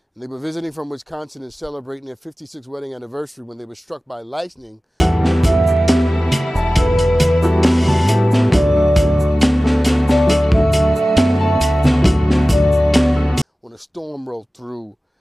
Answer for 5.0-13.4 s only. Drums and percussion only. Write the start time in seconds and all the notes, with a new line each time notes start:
5.25 snare
5.43 kick, closed hi-hat, shaker
5.67 shaker
5.88 snare, closed hi-hat, shaker
6.32 closed hi-hat, low conga, shaker
6.56 shaker
6.75 kick, closed hi-hat, shaker
6.99 closed hi-hat
7.20 closed hi-hat, low conga, shaker
7.43 shaker
7.63 snare, open hi-hat, shaker
7.88 low conga
8.08 closed hi-hat, shaker
8.31 snare, shaker
8.52 kick, closed hi-hat, shaker
8.96 kick, closed hi-hat, shaker
9.20 shaker
9.40 snare, closed hi-hat, shaker
9.66 snare
9.85 snare, closed hi-hat, shaker
10.08 snare, shaker
10.29 closed hi-hat, shaker
10.52 kick
10.72 closed hi-hat, shaker
10.96 shaker
11.17 snare, closed hi-hat, shaker
11.61 closed hi-hat, shaker
11.83 snare, low conga, shaker
12.04 kick, closed hi-hat, shaker
12.30 snare
12.49 kick, closed hi-hat, shaker
12.72 shaker
12.94 snare, closed hi-hat, shaker
13.38 closed hi-hat, low conga, shaker